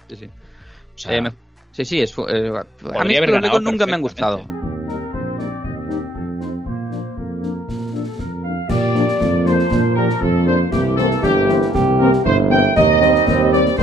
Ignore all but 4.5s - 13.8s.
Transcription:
Already playing: woodwind section C4
4.51 trumpet section G#4
4.61 tuba D#2, trumpet section G4, concert bass drum
4.87 french horn section G3 A#3 D#4, trumpet section A#4, snare
5.13 tuba A#1, trumpet section C5, concert bass drum
5.37 french horn section G3 A#3 D#4, trumpet section D5, snare
5.64 tuba D#2, trumpet section D#5, concert bass drum
5.88 french horn section G3 C4 D#4, trumpet section G4, snare
6.14 tuba F2, trumpet section A4, concert bass drum
6.40 french horn section F3 C4 D#4, trumpet section C5, snare
6.65 tuba A#2, woodwind section A#3, trumpet section C5, concert bass drum
6.90 french horn section F3 A#3 D4, snare
7.16 tuba F2, trumpet section A#4, concert bass drum
7.41 french horn section F3 A#3 D4, snare
7.68 tuba A#2, concert bass drum, snare
7.92 french horn section F3 A#3 D4, trumpet section A4, woodwind section A4
8.18 tuba F2, trumpet section A#4, woodwind section A#4, concert bass drum, snare
8.43 french horn section F3 A#3 D4, woodwind section F5, trumpet section F5
8.69 tuba A#2, trombone section F3 A#3, euphonium G4, woodwind section D5, trumpet section D5, concert bass drum, snare, crash
8.95 french horn section F3 A#3 D4, snare
9.08 snare
9.20 tuba F2, euphonium F4, concert bass drum, snare
9.45 french horn section F3 A#3 D4, trumpet section C5, woodwind section C5, snare
9.59 snare
9.70 tuba A#2, euphonium D4, concert bass drum, snare
9.95 french horn section F3 A#3 D4, euphonium G4, trumpet section A#4, woodwind section A#4
10.09 snare
10.21 tuba F2, euphonium F4, trumpet section A4, woodwind section A4, concert bass drum
10.46 french horn section F3 A#3 D4, woodwind section C5, trumpet section C5
10.72 tuba C2, trombone section E3 A#3, euphonium E4, woodwind section G4, trumpet section G4, concert bass drum, snare, crash
10.96 french horn section E3 A#3 C4, woodwind section A4, trumpet section A4, snare
11.11 snare
11.22 tuba G1, euphonium D4, woodwind section G4, trumpet section G4, concert bass drum, snare
11.49 french horn section E3 A#3 C4, euphonium E4, snare
11.62 snare
11.73 tuba C2, euphonium G4, concert bass drum, snare
11.99 french horn section E3 A#3 C4, woodwind section A#4, trumpet section A#4
12.13 snare
12.24 tuba G1, euphonium E4, woodwind section C5, trumpet section C5, concert bass drum
12.51 french horn section E3 A#3 C4, trumpet section G5, woodwind section G5
12.76 tuba D#2, trombone section G3 C4, euphonium D#4, trumpet section D#5, woodwind section D#5, concert bass drum, snare, crash
13.01 french horn section G3 A#3 C4, snare
13.15 snare
13.27 tuba D#2, euphonium C4, concert bass drum, snare
13.52 french horn section G3 A#3 C4, trumpet section D5, woodwind section D5, snare
13.66 snare
13.77 tuba D#2, trombone section G3 C4, euphonium D#4, woodwind section C5, trumpet section C5, concert bass drum, snare

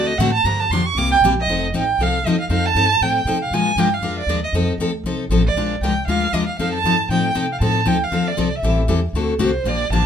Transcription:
Already playing: upright bass D2, steel-string acoustic guitar D3 A3 C4 F#4 A4
0.07 violin D#5
0.18 upright bass A2, steel-string acoustic guitar D3 A3 C4 F#4 A4, violin F#5
0.33 violin A5
0.44 upright bass G2, steel-string acoustic guitar D3 F3 A#3 D4 G4, violin A#5
0.59 violin A5
0.70 upright bass F2, steel-string acoustic guitar D3 F3 A#3 D4 G4, violin C6
0.86 violin C#6
0.95 upright bass C2, steel-string acoustic guitar C3 G3 A#3 E4 G4, violin D6
1.12 violin G5
1.21 upright bass A#1, steel-string acoustic guitar C3 G3 A#3 E4
1.25 steel-string acoustic guitar G4
1.41 violin D#5
1.47 upright bass F1, steel-string acoustic guitar F3 C4 D#4 A4
1.73 upright bass A1, steel-string acoustic guitar F3 C4 D#4 A4, violin G5
1.98 upright bass C2, steel-string acoustic guitar F3 C4 D#4 A4
2.03 violin F5
2.24 upright bass D#2, steel-string acoustic guitar F3 C4 A4, violin D#5
2.28 steel-string acoustic guitar D#4
2.40 violin F5
2.49 upright bass F2, steel-string acoustic guitar F3 C4 D#4 A4, violin F5
2.66 violin A5
2.75 upright bass G2, steel-string acoustic guitar F3 C4 D#4 A4
3.01 upright bass A2, steel-string acoustic guitar F3 C4 D#4 A4, violin G5
3.25 upright bass C3, steel-string acoustic guitar F3 C4 D#4 A4
3.42 violin F5
3.51 upright bass A#2, steel-string acoustic guitar F3 G#3 D4 F4 A#4, violin G#5
3.76 upright bass G2, steel-string acoustic guitar F3 G#3 D4 F4 A#4, violin G5
3.94 violin F5
4.01 upright bass F2, steel-string acoustic guitar F3 G#3 D4 F4 A#4
4.20 violin D5
4.27 upright bass D#2, steel-string acoustic guitar F3 G#3 D4 F4 A#4
4.44 violin D#5
4.53 upright bass F2, steel-string acoustic guitar F3 C4 D#4 A4
4.78 upright bass D2, steel-string acoustic guitar F3 C4 D#4 A4
5.04 upright bass C2, steel-string acoustic guitar F3 C4 D#4 A4
5.30 upright bass A1, steel-string acoustic guitar F3 C4 D#4 A4
5.47 violin D5
5.55 upright bass A#1, steel-string acoustic guitar F3 G#3 D4 F4 A#4
5.81 upright bass C2, steel-string acoustic guitar F3 G#3 D4 F4 A#4, violin G5
6.07 upright bass D2, steel-string acoustic guitar F3 G#3 D4 F4 A#4, violin F5
6.33 upright bass D#2, steel-string acoustic guitar F3 G#3 D4 F4 A#4, violin D#5
6.46 violin F5
6.59 upright bass F2, steel-string acoustic guitar F3 C4 D#4 A4, violin F5
6.74 violin A5
6.84 upright bass G2, steel-string acoustic guitar F3 C4 D#4 A4
7.09 upright bass A2, steel-string acoustic guitar F3 C4 D#4 A4, violin G5
7.35 upright bass C3, steel-string acoustic guitar F3 C4 D#4 A4
7.52 violin F5
7.60 upright bass A2, steel-string acoustic guitar F3 C4 D#4 A4, violin A5
7.86 upright bass D2, steel-string acoustic guitar F3 C4 D#4 A4, violin G5
8.04 violin F5
8.11 upright bass D#2, steel-string acoustic guitar F3 C4 D#4 A4
8.27 violin D5
8.37 upright bass C2, steel-string acoustic guitar F3 C4 D#4 A4
8.56 violin E5
8.63 upright bass A1, steel-string acoustic guitar E3 G3 C4 E4 A4
8.88 upright bass E2, steel-string acoustic guitar E3 G3 C4 E4 A4
9.13 upright bass D2, steel-string acoustic guitar D3 A3 C4 F#4 A4
9.39 upright bass C2, steel-string acoustic guitar D3 A3 C4 F#4 A4, violin C5
9.64 upright bass A#1, steel-string acoustic guitar D3 F3 A#3 D4 G4
9.69 violin D5
9.90 upright bass A1, steel-string acoustic guitar D3 F3 A#3 D4 G4, violin A5

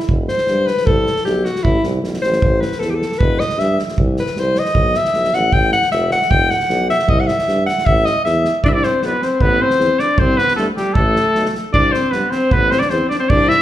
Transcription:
0.08 tuba E1, kick
0.28 alto saxophone C5, snare
0.38 snare
0.47 tuba G2, snare
0.67 alto saxophone B4, snare
0.77 snare
0.86 tuba C2, alto saxophone A4, kick
1.07 snare
1.16 snare
1.25 tuba B1, alto saxophone G4, snare
1.44 alto saxophone F#4, snare
1.55 snare
1.64 tuba A1, alto saxophone E4, kick
1.83 tuba C2, snare
2.02 tuba B1, snare
2.14 snare
2.22 tuba A1, alto saxophone C5, snare
2.33 snare
2.42 tuba A1, kick
2.61 alto saxophone B4, snare
2.72 snare
2.79 tuba E2, alto saxophone A4, snare
2.90 alto saxophone G4
2.95 alto saxophone A4
3.02 snare
3.12 snare
3.18 tuba E1, alto saxophone B4, kick
3.40 alto saxophone D#5, snare
3.50 snare
3.58 tuba G2, alto saxophone E5, snare
3.79 snare
3.88 snare
3.98 tuba C2, kick
4.17 alto saxophone B4, snare
4.26 snare
4.36 tuba C2, alto saxophone C5, snare
4.55 alto saxophone D#5, snare
4.65 snare
4.74 tuba B1, kick
4.94 alto saxophone E5, snare
5.05 snare
5.14 tuba B1, snare
5.24 snare
5.33 tuba A1, alto saxophone F#5, snare
5.52 tuba A1, alto saxophone G5, kick
5.72 alto saxophone F#5, snare
5.82 snare
5.91 tuba F1, alto saxophone E5, snare
6.11 alto saxophone F#5, snare
6.22 snare
6.30 tuba E1, alto saxophone G5, kick
6.50 alto saxophone F#5, snare
6.60 snare
6.70 tuba B1, snare
6.89 alto saxophone E5, snare
6.99 snare
7.08 tuba C2, alto saxophone D#5, kick
7.20 alto saxophone F#5
7.27 alto saxophone E5, snare
7.39 snare
7.48 tuba G2, snare
7.66 alto saxophone F#5, snare
7.78 snare
7.86 tuba A1, alto saxophone E5, kick
8.05 alto saxophone D#5, snare
8.25 tuba E2, alto saxophone E5, snare
8.45 snare
8.64 tuba C2, alto saxophone D4 E4, trumpet D5, kick
8.68 trumpet E5
8.73 alto saxophone D4, trumpet D5
8.83 alto saxophone C4, trumpet C5, snare
9.02 tuba B1, alto saxophone B3, trumpet B4, snare
9.22 alto saxophone C4, trumpet C5, snare
9.41 tuba A1, alto saxophone B3, trumpet B4, kick
9.61 alto saxophone C4, trumpet C5
9.70 snare
9.79 tuba E2, snare
9.99 alto saxophone D4, trumpet D5, snare
10.18 tuba C2, alto saxophone C4, trumpet C5, kick
10.37 alto saxophone B3, trumpet B4, snare
10.48 snare
10.56 tuba G2, trumpet A4, snare
10.60 alto saxophone A3
10.76 alto saxophone G3, trumpet G4, snare
10.93 tuba A1, alto saxophone A3, trumpet A4, kick
11.16 snare
11.35 tuba B1, snare
11.46 snare
11.55 snare
11.73 tuba C2, alto saxophone D4, trumpet D5, kick
11.92 alto saxophone C4, trumpet C5, snare
12.11 tuba G2, alto saxophone B3, trumpet B4, snare
12.30 alto saxophone C4, trumpet C5, snare
12.51 tuba A1, alto saxophone B3, trumpet B4, kick
12.71 alto saxophone C4, trumpet C5, snare
12.79 alto saxophone D4, trumpet D5, snare
12.90 tuba E2, alto saxophone C4, trumpet C5, snare
13.09 alto saxophone D4, trumpet D5, snare
13.19 alto saxophone C4, trumpet C5
13.29 tuba C2, alto saxophone D4, trumpet D5, kick
13.48 alto saxophone E4, trumpet E5, snare

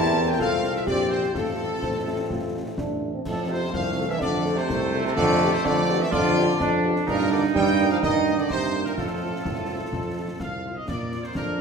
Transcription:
Already playing: tuba E2, trombone section A#3 C4, french horn section C4 G4 A#4, euphonium E4, trumpet section A5
0.27 trumpet section G5
0.38 tuba C2, trombone section A3 C4, french horn section C4 F4 A4, euphonium F4, trumpet section F5, concert bass drum, snare
0.64 snare
0.75 trumpet section E5, snare
0.86 tuba A#1, trombone section E3 C4, french horn section C4 E4 G4, euphonium G4, trumpet section D5, concert bass drum, snare
1.09 trumpet section C5
1.23 snare
1.34 tuba A1, trombone section F3 C4, french horn section C4 F4 A4, euphonium F4, trumpet section A4, concert bass drum, snare, crash
1.82 tuba A1, euphonium C4, concert bass drum, snare
2.06 euphonium E4
2.30 tuba A1, euphonium F4, concert bass drum, snare
2.66 euphonium E4
2.78 tuba A1, euphonium D4, concert bass drum, snare
3.14 euphonium C4
3.25 tuba F2, euphonium A2, trumpet section A4, concert bass drum, snare, crash
3.48 euphonium C3, french horn section C4 F4 A4, trumpet section C5
3.72 tuba C2, euphonium F3, trombone section A3, trumpet section F5, concert bass drum, snare
3.97 french horn section C4 F4 A4
4.07 euphonium E3, trumpet section E5
4.19 tuba F2, euphonium D3, trumpet section D5, concert bass drum, snare
4.45 french horn section C4 F4 A4, snare
4.56 euphonium C3, trumpet section C5, snare
4.68 tuba C2, concert bass drum, snare
4.94 french horn section C4 F4 A4
5.05 euphonium C3, trumpet section C5, snare
5.15 tuba F2, euphonium D3, trumpet section D5, concert bass drum, snare, crash
5.41 french horn section B3 F4 G4
5.51 euphonium C3, trumpet section C5
5.64 tuba F2, euphonium D3, trumpet section D5, concert bass drum, snare
5.88 french horn section B3 F4 G4
6.00 euphonium E3, trumpet section E5
6.11 tuba F2, euphonium D3, trombone section F4, trumpet section D5, concert bass drum, snare
6.36 french horn section B3 F4 G4, snare
6.48 snare
6.60 tuba F2, trombone section D4, concert bass drum, snare
6.83 french horn section B3 F4 G4
6.96 snare
7.07 tuba G2, euphonium A#2, trombone section D#4, trumpet section A#4, concert bass drum, snare, crash
7.30 euphonium D3, french horn section A#3 D#4 A#4, trumpet section D5
7.54 tuba G2, euphonium G3, trumpet section G5, concert bass drum, snare
7.79 french horn section A#3 D#4 A#4
7.90 euphonium F3, trumpet section F5
8.01 tuba G2, euphonium D#3, trumpet section D#5, concert bass drum, snare
8.26 french horn section A#3 D#4 A#4, snare
8.38 euphonium D3, trumpet section D5, snare
8.50 tuba G2, euphonium C3, trumpet section C5, concert bass drum, snare
8.74 french horn section A#3 D#4 A#4
8.85 euphonium A#2, trumpet section A#4, snare
8.96 tuba F2, euphonium A2, trombone section F4, trumpet section A4, concert bass drum, snare, crash
9.21 french horn section C4 F4
9.45 tuba C2, concert bass drum, snare
9.69 french horn section C4 F4
9.93 tuba F2, concert bass drum, snare
10.17 french horn section C4 F4
10.39 tuba C2, trumpet section F5, concert bass drum, snare
10.65 french horn section C4 F4
10.76 trumpet section D#5
10.86 tuba A#2, trombone section F3 A#3, trumpet section D5, concert bass drum, snare, crash
11.11 french horn section A#3 F4, snare
11.23 trumpet section C5, snare
11.34 tuba F2, euphonium D4, trumpet section A#4, concert bass drum, snare

